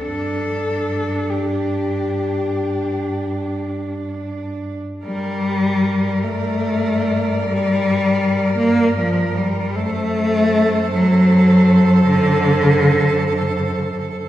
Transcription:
<<
  \new Staff \with { instrumentName = "Cello" } { \time 12/8 \key g \minor \tempo 4. = 51 a'4. g'2. r4. | d''1. | c''1. | }
  \new Staff \with { instrumentName = "Cello" } { \time 12/8 \key g \minor d'1~ d'4.~ d'16 r16 | bes'1. | a'1. | }
  \new Staff \with { instrumentName = "Cello" } { \clef bass \time 12/8 \key g \minor d'1~ d'4~ d'16 r8. | g4. a4. g4. bes8 f8 g8 | a4. fis4. d2~ d8 r8 | }
  \new Staff \with { instrumentName = "Cello" } { \clef bass \time 12/8 \key g \minor g,1~ g,4.~ g,16 r16 | g,1. | fis,1. | }
>>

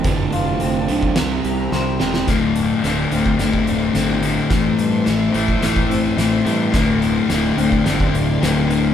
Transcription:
<<
  \new Staff \with { instrumentName = "String section" } { \time 4/4 \key d \minor \tempo 4 = 108 << { <f a''>2 <g' bes''>2 | <a' c'''>1~ | <a' c'''>1~ | <a' c'''>1 | } \\ { <c'' d''>2 <c'' e''>2 | <d'' f''>1 | <c'' e''>1 | <d'' f''>1 | } >> }
  \new Staff \with { instrumentName = "Clean electric guitar" } { \time 4/4 \key d \minor d,8 f'8 c'8 d8 c8 g'8 c''8 g'8 | d,4 d8 c'8 d8 a8 c'8 d8 | a,4 a8 e'8 a8 c'8 e'8 a8 | d,4 d8 c'8 d8 a8 c'8 d8 | }
  \new Staff \with { instrumentName = "Overdriven electric guitar" } { \clef bass \time 4/4 \key d \minor <d, a, d>4. <d, a, d>8 <c g c'>4. <c g c'>8 | r1 | r1 | r1 | }
  \new Staff \with { instrumentName = "Distorted electric guitar" } { \clef bass \time 4/4 \key d \minor r1 | <d, a, d>4 <d, a, d>8 <d, a, d>8 <d, a, d>4 <d, a, d>8 <d, a, d>8 | <a, e a>4 <a, e a>8 <a, e a>8 <a, e a>4 <a, e a>8 <a, e a>8 | <d, a, d>4 <d, a, d>8 <d, a, d>8 <d, a, d>4 <d, a, d>8 <d, a, d>8 | }
  \new Staff \with { instrumentName = "Fingered electric bass" } { \clef bass \time 4/4 \key d \minor f,,8 f,,8 f,,8 b,,8 c,8 c,8 c,8 e,,8 | d,,4 d,,8 d,,8 g,,8 d,,8 g,,4 | a,,8 g,8 a,,8 a,,8 a,,8 a,,8 a,,8 g,8 | d,,4 d,,8 d,,8 g,,8 d,,8 d,,4 | }
  \new DrumStaff \with { instrumentName = "Drums" } \drummode { \time 4/4 <hh bd>8 hh8 hh8 hh16 bd16 <hh sn>8 hh8 sn8 sn16 sn16 | <hh bd sn>8 hh8 <hh sn>8 hh16 bd16 <hh sn>16 bd16 hh8 <hh sn>8 hh8 | <hh bd sn>8 hh8 <hh sn>8 hh16 bd16 <hh sn>16 bd16 hh8 <hh sn>8 hh8 | <hh bd sn>8 hh8 <hh sn>8 hh16 bd16 <hh sn>16 bd16 hh8 <hh sn>8 hh8 | }
>>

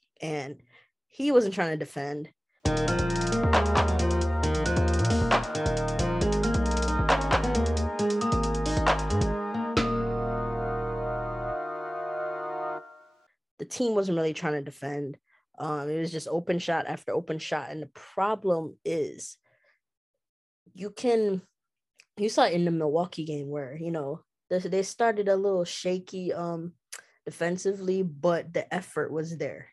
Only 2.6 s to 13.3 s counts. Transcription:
<<
  \new Staff \with { instrumentName = "Synth bell" } { \time 4/4 \key ees \minor \tempo 4 = 135 r8 f'''2.~ f'''8 | r8 ges'''2.~ ges'''8 | r8 f'''2.~ f'''8 | r8 ees'''4. r2 |
ees'''2. r4 | r1 | }
  \new Staff \with { instrumentName = "Accordion" } { \time 4/4 \key ees \minor << { <ees f' bes'>1~ | <ees f' bes'>1 | <aes aes' bes'>1~ | <aes aes' bes'>1 |
<ees ees' f' ges'>1~ | <ees ees' f' ges'>1 | } \\ { ees'1~ | ees'1~ | ees'1~ | ees'1 |
r1 | r1 | } >> }
  \new Staff \with { instrumentName = "Nylon-string guitar" } { \clef bass \time 4/4 \key ees \minor ees8 f4 bes8 aes8. ges16 f8 r8 | ees8 f4 bes8 r8 ees4 f8 | aes8 bes4 ees'8 des'8. ces'16 bes8 r8 | aes8 bes4 ees'8 r8 aes4 bes8 |
bes2. r4 | r1 | }
  \new Staff \with { instrumentName = "808-style bass" } { \clef bass \time 4/4 \key ees \minor ees,,8. ees,,4 ees,8. ees,4.~ | ees,16 bes,,16 ees,16 ees,8 bes,16 ees,16 ees,,8 r8 ees,,8. ees,,8 | aes,,8. ces,4 aes,,8. aes,,8 ees,8. r16 | r8. aes,,4 aes,,8. aes,16 aes,,16 r4 |
ees,,1 | r1 | }
  \new DrumStaff \with { instrumentName = "Drums" } \drummode { \time 4/4 hh16 hh16 hh16 hh16 hh32 hh32 hh32 hh32 hh8 <hc hh>16 hh16 <hc hh>16 hh16 hh16 hh16 hh8 | hh16 hh16 hh16 hh16 hh32 hh32 hh32 hh32 hho8 <hc hh>16 hh16 hh16 hh16 hh16 hh16 hh8 | hh16 hh16 hh16 hh16 hh32 hh32 hh32 hh32 hh8 <hc hh>16 hh16 <hc hh>16 hh16 hh16 hh16 hh8 | hh16 hh16 hh16 hh16 hh16 hh16 <hh hho>16 hh16 <hc hh>16 hh16 hh16 hh16 r4 |
sn4 r4 r4 r4 | r4 r4 r4 r4 | }
>>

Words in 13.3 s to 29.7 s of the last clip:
The team wasn't really trying to defend. Um, it was just open shot after open shot. And the problem is you can you saw in the Milwaukee game where, you know, they started a little shaky um defensively, but the effort was there.